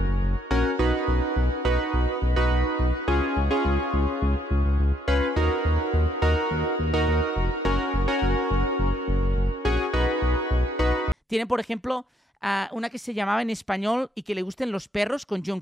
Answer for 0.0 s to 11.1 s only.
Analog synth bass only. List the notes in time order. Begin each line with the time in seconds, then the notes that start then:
0.08 F#1
0.22 F#1
0.51 A#1
0.79 B1
1.08 B1
1.36 B1
1.65 B1
1.94 B1
2.22 B1
2.36 B1
2.51 B1
2.79 B1
3.08 C#2
3.36 C#2
3.65 C#2
3.93 C#2
4.22 C#2
4.51 C#2
4.65 C#2
4.79 C#2
5.08 C#2
5.36 D#2
5.65 D#2
5.94 D#2
6.22 D#2
6.51 D#2
6.79 D#2
6.94 D#2
7.08 D#2
7.36 F1
7.65 F#1
7.94 F#1
8.22 F#1
8.51 F#1
8.79 F#1
9.08 F#1
9.22 F#1
9.36 F#1
9.65 A#1
9.94 B1
10.22 B1
10.51 B1
10.79 B1
11.08 B1